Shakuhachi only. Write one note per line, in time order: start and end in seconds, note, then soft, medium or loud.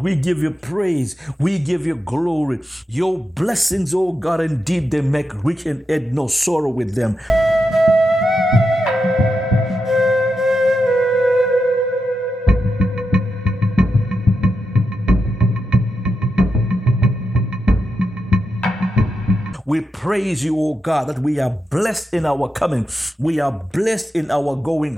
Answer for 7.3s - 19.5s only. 7.30 7.68 E5 medium
7.71 8.24 E5 medium
8.22 8.58 F#5 medium
8.56 8.90 E5 medium
8.89 9.53 C5 medium
9.86 10.32 C5 medium
10.36 10.88 C5 medium
10.87 11.84 B4 medium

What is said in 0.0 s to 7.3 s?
We give you praise. We give you glory. Your blessings, oh God, indeed they make rich and add no sorrow with them.